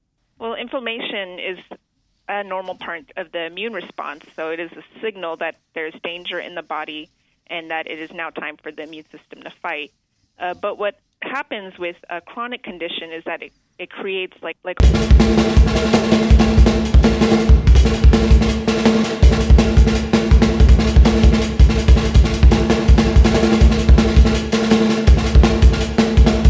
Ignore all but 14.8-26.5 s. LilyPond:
\new DrumStaff \with { instrumentName = "Drums" } \drummode { \time 4/4 \tempo 4 = 164 <hh bd>16 sn16 hh16 bd16 <hh sn>16 sn16 <hh sn>16 sn16 <hh bd>16 sn16 <hh sn>16 sn16 <hh sn>16 sn16 <hh sn>16 sn16 | <hh bd>16 <hh sn>16 sn16 <hh bd>16 <hh sn>8 hh16 bd16 <hh sn>16 sn16 <hh sn>16 <hh sn>16 hh16 bd8 <hh bd>16 | <hh bd>16 sn16 hh16 bd16 <hh sn>16 sn16 <hh bd>16 sn16 hh8 <hh sn>16 sn16 <hh sn>16 sn16 <hh sn>8 | <hh bd>16 sn16 hh16 bd16 <hh sn>8 <hh bd>16 sn16 hh8 <hh sn>8 <hh bd>16 <hh sn>8 <hh bd>16 |
<hh bd>16 sn16 hh16 bd16 <hh sn>16 sn16 <hh bd>16 sn16 hh8 <hh bd>16 sn16 hh16 <hh bd>16 sn16 hh16 | <hh bd>16 sn16 hh16 bd16 <hh sn>8 <hh sn>16 sn16 <hh bd>16 <hh sn>16 sn16 <hh bd>16 <hh sn>16 <hh sn>16 <hh sn>16 <hh sn>16 | <hh bd>16 sn16 hh16 bd16 <hh sn>16 sn16 <hh bd>16 sn16 hh8 <hh sn>16 sn16 <hh sn>16 sn16 <hh sn>8 | <hh bd>16 sn16 hh16 bd16 <hh sn>8 <hh bd>16 sn16 hh8 <hh sn>8 <hh bd>16 <hh sn>8 <hh bd>16 | }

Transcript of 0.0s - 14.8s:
Well, inflammation is a normal part of the immune response. So it is a signal that there's danger in the body and that it is now time for the immune system to fight. Uh, but what happens with a chronic condition is that it, it creates like like